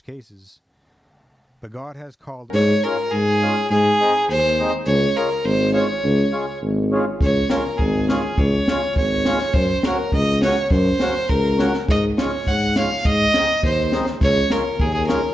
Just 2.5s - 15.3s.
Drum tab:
SD |--------|--------|--------|--------|
BD |--------|--------|--------|--------|

SD |--o---o-|--o---oo|--o---o-|--oo--oo|
BD |o---o---|o---o---|o---o---|o---o---|

SD |--o---o-|--o---oo|--o---o-|
BD |o---o---|o---o---|o---o---|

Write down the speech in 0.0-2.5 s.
cases but God has called